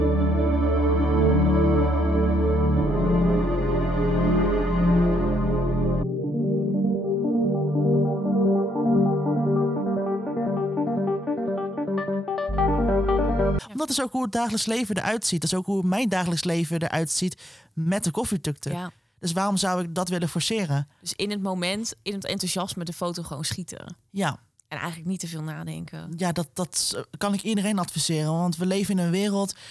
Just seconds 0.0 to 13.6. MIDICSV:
0, 0, Header, 1, 5, 480
1, 0, Start_track
1, 0, Tempo, 402685
1, 1435, Time_signature, 4, 2, 24, 8
1, 16197, End_track
2, 0, Start_track
2, 0, Title_t, "Synth texture"
2, 0, Program_c, 0, 99
2, 0, Note_on_c, 0, 62, 83
2, 0, Note_on_c, 0, 74, 84
2, 7204, Note_off_c, 0, 74, 0
2, 7205, Note_off_c, 0, 62, 0
2, 16197, End_track
3, 0, Start_track
3, 0, Title_t, "Tine electric piano"
3, 0, Program_c, 1, 4
3, 7194, Note_on_c, 1, 67, 74
3, 7281, Note_off_c, 1, 67, 0
3, 7435, Note_on_c, 1, 62, 73
3, 7487, Note_off_c, 1, 62, 0
3, 7555, Note_on_c, 1, 58, 74
3, 7641, Note_off_c, 1, 58, 0
3, 7674, Note_on_c, 1, 55, 76
3, 7761, Note_off_c, 1, 55, 0
3, 7794, Note_on_c, 1, 67, 70
3, 7881, Note_off_c, 1, 67, 0
3, 8034, Note_on_c, 1, 62, 73
3, 8086, Note_off_c, 1, 62, 0
3, 8154, Note_on_c, 1, 58, 76
3, 8241, Note_off_c, 1, 58, 0
3, 8275, Note_on_c, 1, 55, 69
3, 8361, Note_off_c, 1, 55, 0
3, 8395, Note_on_c, 1, 67, 73
3, 8481, Note_off_c, 1, 67, 0
3, 8634, Note_on_c, 1, 62, 77
3, 8686, Note_off_c, 1, 62, 0
3, 8754, Note_on_c, 1, 58, 72
3, 8841, Note_off_c, 1, 58, 0
3, 8875, Note_on_c, 1, 55, 70
3, 8961, Note_off_c, 1, 55, 0
3, 8994, Note_on_c, 1, 67, 72
3, 9081, Note_off_c, 1, 67, 0
3, 9236, Note_on_c, 1, 62, 71
3, 9287, Note_off_c, 1, 62, 0
3, 9356, Note_on_c, 1, 58, 74
3, 9442, Note_off_c, 1, 58, 0
3, 9475, Note_on_c, 1, 55, 74
3, 9561, Note_off_c, 1, 55, 0
3, 9595, Note_on_c, 1, 67, 76
3, 9681, Note_off_c, 1, 67, 0
3, 9836, Note_on_c, 1, 62, 71
3, 9887, Note_off_c, 1, 62, 0
3, 9955, Note_on_c, 1, 58, 72
3, 10041, Note_off_c, 1, 58, 0
3, 10075, Note_on_c, 1, 55, 76
3, 10162, Note_off_c, 1, 55, 0
3, 10195, Note_on_c, 1, 67, 74
3, 10281, Note_off_c, 1, 67, 0
3, 10434, Note_on_c, 1, 62, 74
3, 10486, Note_off_c, 1, 62, 0
3, 10554, Note_on_c, 1, 58, 79
3, 10641, Note_off_c, 1, 58, 0
3, 10675, Note_on_c, 1, 55, 73
3, 10761, Note_off_c, 1, 55, 0
3, 10795, Note_on_c, 1, 67, 69
3, 10882, Note_off_c, 1, 67, 0
3, 11036, Note_on_c, 1, 62, 77
3, 11087, Note_off_c, 1, 62, 0
3, 11155, Note_on_c, 1, 58, 72
3, 11242, Note_off_c, 1, 58, 0
3, 11276, Note_on_c, 1, 55, 71
3, 11362, Note_off_c, 1, 55, 0
3, 11395, Note_on_c, 1, 67, 73
3, 11481, Note_off_c, 1, 67, 0
3, 11635, Note_on_c, 1, 62, 70
3, 11687, Note_off_c, 1, 62, 0
3, 11754, Note_on_c, 1, 58, 72
3, 11841, Note_off_c, 1, 58, 0
3, 11876, Note_on_c, 1, 55, 76
3, 11962, Note_off_c, 1, 55, 0
3, 11995, Note_on_c, 1, 67, 77
3, 12082, Note_off_c, 1, 67, 0
3, 12235, Note_on_c, 1, 62, 71
3, 12287, Note_off_c, 1, 62, 0
3, 12356, Note_on_c, 1, 58, 75
3, 12442, Note_off_c, 1, 58, 0
3, 12476, Note_on_c, 1, 55, 78
3, 12562, Note_off_c, 1, 55, 0
3, 12597, Note_on_c, 1, 67, 72
3, 12682, Note_off_c, 1, 67, 0
3, 12837, Note_on_c, 1, 62, 73
3, 12888, Note_off_c, 1, 62, 0
3, 12956, Note_on_c, 1, 58, 76
3, 13042, Note_off_c, 1, 58, 0
3, 13076, Note_on_c, 1, 55, 74
3, 13162, Note_off_c, 1, 55, 0
3, 13197, Note_on_c, 1, 67, 74
3, 13282, Note_off_c, 1, 67, 0
3, 13437, Note_on_c, 1, 62, 77
3, 13488, Note_off_c, 1, 62, 0
3, 13557, Note_on_c, 1, 58, 70
3, 13642, Note_off_c, 1, 58, 0
3, 13677, Note_on_c, 1, 55, 75
3, 13762, Note_off_c, 1, 55, 0
3, 13797, Note_on_c, 1, 67, 74
3, 13882, Note_off_c, 1, 67, 0
3, 14037, Note_on_c, 1, 62, 74
3, 14088, Note_off_c, 1, 62, 0
3, 14155, Note_on_c, 1, 55, 73
3, 14269, Note_off_c, 1, 55, 0
3, 14276, Note_on_c, 1, 74, 95
3, 14327, Note_off_c, 1, 74, 0
3, 14395, Note_on_c, 1, 55, 80
3, 14509, Note_off_c, 1, 55, 0
3, 14636, Note_on_c, 1, 67, 73
3, 14722, Note_off_c, 1, 67, 0
3, 14756, Note_on_c, 1, 74, 98
3, 14842, Note_off_c, 1, 74, 0
3, 14997, Note_on_c, 1, 67, 102
3, 15082, Note_off_c, 1, 67, 0
3, 15117, Note_on_c, 1, 62, 78
3, 15230, Note_off_c, 1, 62, 0
3, 15236, Note_on_c, 1, 58, 76
3, 15350, Note_off_c, 1, 58, 0
3, 15358, Note_on_c, 1, 55, 98
3, 15470, Note_off_c, 1, 55, 0
3, 15597, Note_on_c, 1, 67, 103
3, 15683, Note_off_c, 1, 67, 0
3, 15718, Note_on_c, 1, 62, 79
3, 15830, Note_off_c, 1, 62, 0
3, 15838, Note_on_c, 1, 58, 80
3, 15950, Note_off_c, 1, 58, 0
3, 15958, Note_on_c, 1, 55, 100
3, 16071, Note_off_c, 1, 55, 0
3, 16197, End_track
4, 0, Start_track
4, 0, Title_t, "Analog synth pad"
4, 0, Program_c, 2, 89
4, 0, Note_on_c, 2, 50, 82
4, 0, Note_on_c, 2, 54, 74
4, 0, Note_on_c, 2, 57, 75
4, 0, Note_on_c, 2, 64, 75
4, 0, Note_on_c, 2, 69, 92
4, 3316, Note_off_c, 2, 54, 0
4, 3316, Note_off_c, 2, 57, 0
4, 3316, Note_off_c, 2, 69, 0
4, 3317, Note_off_c, 2, 50, 0
4, 3317, Note_off_c, 2, 64, 0
4, 3354, Note_on_c, 2, 48, 83
4, 3354, Note_on_c, 2, 53, 75
4, 3354, Note_on_c, 2, 56, 78
4, 3354, Note_on_c, 2, 65, 75
4, 3354, Note_on_c, 2, 68, 92
4, 7156, Note_off_c, 2, 48, 0
4, 7156, Note_off_c, 2, 53, 0
4, 7156, Note_off_c, 2, 56, 0
4, 7156, Note_off_c, 2, 65, 0
4, 7156, Note_off_c, 2, 68, 0
4, 7193, Note_on_c, 2, 55, 74
4, 7193, Note_on_c, 2, 67, 74
4, 7194, Note_on_c, 2, 50, 80
4, 7194, Note_on_c, 2, 58, 72
4, 7194, Note_on_c, 2, 70, 88
4, 13866, Note_off_c, 2, 55, 0
4, 13867, Note_off_c, 2, 50, 0
4, 13867, Note_off_c, 2, 58, 0
4, 13867, Note_off_c, 2, 67, 0
4, 13867, Note_off_c, 2, 70, 0
4, 14875, Note_on_c, 2, 70, 91
4, 14876, Note_on_c, 2, 50, 84
4, 14876, Note_on_c, 2, 55, 76
4, 14876, Note_on_c, 2, 58, 78
4, 14876, Note_on_c, 2, 67, 77
4, 16197, Note_off_c, 2, 50, 0
4, 16197, Note_off_c, 2, 55, 0
4, 16197, Note_off_c, 2, 58, 0
4, 16197, Note_off_c, 2, 67, 0
4, 16197, Note_off_c, 2, 70, 0
4, 16197, End_track
5, 0, Start_track
5, 0, Title_t, "Sub bass"
5, 0, Program_c, 3, 38
5, 0, Note_on_c, 3, 38, 86
5, 3331, Note_off_c, 3, 38, 0
5, 3355, Note_on_c, 3, 29, 86
5, 7171, Note_off_c, 3, 29, 0
5, 14876, Note_on_c, 3, 31, 85
5, 16197, Note_off_c, 3, 31, 0
5, 16197, End_track
0, 0, End_of_file